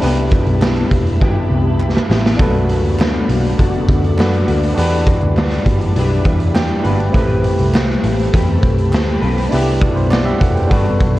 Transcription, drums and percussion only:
0.02 closed hi-hat medium
0.18 closed hi-hat soft
0.31 kick loud
0.31 closed hi-hat medium
0.46 closed hi-hat soft
0.62 snare loud
0.62 clap medium
0.76 closed hi-hat soft
0.91 kick medium
0.91 closed hi-hat medium
1.07 closed hi-hat medium
1.21 kick loud
1.80 clap medium
1.97 snare medium
2.11 snare loud
2.26 snare medium
2.39 kick loud
2.39 closed hi-hat medium
2.55 closed hi-hat soft
2.69 closed hi-hat medium
2.85 closed hi-hat soft
2.99 snare loud
2.99 clap medium
3.29 closed hi-hat medium
3.45 closed hi-hat medium
3.59 kick loud
3.59 closed hi-hat loud
3.74 closed hi-hat soft
3.88 kick loud
3.88 closed hi-hat medium
4.04 closed hi-hat medium
4.18 snare loud
4.18 clap medium
4.34 closed hi-hat soft
4.48 closed hi-hat medium
4.63 closed hi-hat medium
4.77 closed hi-hat medium
4.92 closed hi-hat soft
5.06 kick loud
5.06 closed hi-hat medium
5.21 closed hi-hat soft
5.37 snare loud
5.37 clap medium
5.51 snare soft
5.51 closed hi-hat soft
5.66 kick medium
5.66 closed hi-hat medium
5.81 closed hi-hat medium
5.96 closed hi-hat loud
6.25 kick loud
6.25 closed hi-hat medium
6.40 closed hi-hat soft
6.55 snare loud
6.55 clap medium
6.85 closed hi-hat medium
7.00 closed hi-hat medium
7.14 kick loud
7.14 closed hi-hat medium
7.30 closed hi-hat soft
7.44 closed hi-hat medium
7.59 closed hi-hat soft
7.74 snare loud
7.74 clap medium
7.90 snare soft
8.03 closed hi-hat medium
8.19 closed hi-hat soft
8.34 kick loud
8.34 closed hi-hat loud
8.48 closed hi-hat soft
8.62 kick medium
8.62 closed hi-hat medium
8.78 closed hi-hat medium
8.93 snare loud
8.93 clap medium
9.22 open hi-hat soft
9.38 closed hi-hat medium
9.52 closed hi-hat medium
9.67 closed hi-hat soft
9.81 kick loud
9.81 closed hi-hat medium
9.97 closed hi-hat soft
10.11 snare loud
10.11 clap medium
10.27 closed hi-hat soft
10.41 kick medium
10.41 closed hi-hat medium
10.57 closed hi-hat medium
10.71 kick loud
10.71 closed hi-hat loud
10.86 closed hi-hat soft
11.01 kick loud
11.01 closed hi-hat medium

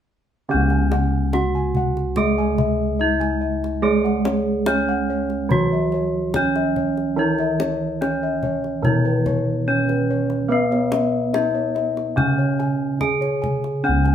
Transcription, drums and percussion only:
0.70 kendang slap soft
0.92 kendang high medium
1.33 kendang slap soft
1.33 kendang high soft
1.75 kendang low medium
1.97 kendang slap soft
2.16 kendang low medium
2.58 kendang slap soft
2.58 kendang low medium
3.21 kendang slap soft
3.64 kendang slap soft
4.06 kendang slap soft
4.25 kendang high medium
4.66 kendang slap soft
4.66 kendang high medium
5.30 kendang slap soft
5.51 kendang low medium
5.92 kendang slap soft
6.34 kendang high medium
6.34 kendang low soft
6.56 kendang slap soft
6.76 kendang low soft
6.97 kendang slap soft
7.39 kendang slap soft
7.60 kendang high soft
8.02 kendang slap soft
8.02 kendang high soft
8.43 kendang low soft
8.64 kendang slap soft
8.85 kendang low medium
9.26 kendang slap soft
9.26 kendang low medium
9.89 kendang slap soft
10.30 kendang slap soft
10.72 kendang slap soft
10.92 kendang high medium
11.34 kendang slap soft
11.34 kendang high medium
11.76 kendang slap soft
11.97 kendang slap soft
12.18 kendang slap soft
12.18 kendang low medium
12.60 kendang slap soft
13.01 kendang high soft
13.01 kendang low soft
13.22 kendang slap soft
13.44 kendang slap soft
13.44 kendang low medium
13.64 kendang slap soft
14.06 kendang slap soft

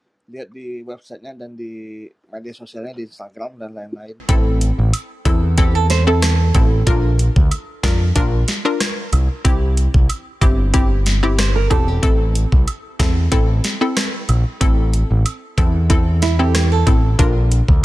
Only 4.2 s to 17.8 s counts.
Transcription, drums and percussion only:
4.29 kick loud
4.29 closed hi-hat medium
4.61 closed hi-hat medium
4.61 cabasa medium
4.93 closed hi-hat medium
4.93 high woodblock medium
5.25 kick loud
5.25 closed hi-hat medium
5.25 cabasa medium
5.25 high woodblock medium
5.58 kick loud
5.58 closed hi-hat medium
5.90 snare medium
5.90 closed hi-hat medium
5.90 cabasa medium
6.07 high woodblock medium
6.22 cross-stick loud
6.22 snare loud
6.22 closed hi-hat medium
6.55 kick loud
6.55 closed hi-hat medium
6.55 cabasa medium
6.55 high woodblock medium
6.87 kick loud
6.87 closed hi-hat medium
7.19 closed hi-hat medium
7.19 cabasa medium
7.36 kick loud
7.51 closed hi-hat medium
7.51 high woodblock medium
7.83 kick loud
7.83 snare loud
7.83 closed hi-hat medium
7.83 cabasa medium
7.83 high woodblock medium
8.16 kick loud
8.16 closed hi-hat medium
8.48 snare medium
8.48 closed hi-hat medium
8.48 cabasa medium
8.65 high woodblock medium
8.80 cross-stick loud
8.80 snare loud
8.80 closed hi-hat medium
9.13 closed hi-hat medium
9.13 cabasa loud
9.13 high woodblock medium
9.45 kick loud
9.45 closed hi-hat medium
9.77 closed hi-hat medium
9.77 cabasa medium
9.94 kick loud
10.09 closed hi-hat medium
10.09 high woodblock medium
10.42 kick loud
10.42 closed hi-hat medium
10.42 cabasa medium
10.42 high woodblock medium
10.74 kick loud
10.74 closed hi-hat medium
11.06 snare medium
11.06 closed hi-hat medium
11.06 cabasa medium
11.23 high woodblock medium
11.39 cross-stick loud
11.39 snare loud
11.39 closed hi-hat medium
11.71 kick loud
11.71 closed hi-hat medium
11.71 cabasa medium
11.71 high woodblock medium
12.03 kick loud
12.03 closed hi-hat medium
12.35 closed hi-hat medium
12.35 cabasa medium
12.52 kick loud
12.67 closed hi-hat medium
12.67 high woodblock medium
13.00 kick loud
13.00 snare loud
13.00 closed hi-hat medium
13.00 cabasa medium
13.00 high woodblock medium
13.32 kick loud
13.32 closed hi-hat medium
13.64 snare medium
13.64 closed hi-hat medium
13.64 cabasa medium
13.81 high woodblock medium
13.97 cross-stick loud
13.97 snare loud
13.97 closed hi-hat medium
14.29 closed hi-hat medium
14.29 cabasa medium
14.29 high woodblock medium
14.61 kick loud
14.61 closed hi-hat medium
14.93 closed hi-hat medium
14.93 cabasa medium
15.25 closed hi-hat medium
15.25 high woodblock medium
15.58 kick loud
15.58 closed hi-hat medium
15.58 cabasa medium
15.58 high woodblock medium
15.90 kick loud
15.90 closed hi-hat medium
16.22 snare medium
16.22 closed hi-hat medium
16.22 cabasa medium
16.39 high woodblock medium
16.55 cross-stick loud
16.55 snare loud
16.55 closed hi-hat medium
16.87 kick loud
16.87 closed hi-hat medium
16.87 cabasa medium
16.87 high woodblock medium
17.19 kick loud
17.19 closed hi-hat medium
17.51 closed hi-hat medium
17.51 cabasa medium
17.68 kick loud

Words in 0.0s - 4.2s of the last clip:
lihat di websitenya dan di media sosialnya di Instagram dan lain-lain.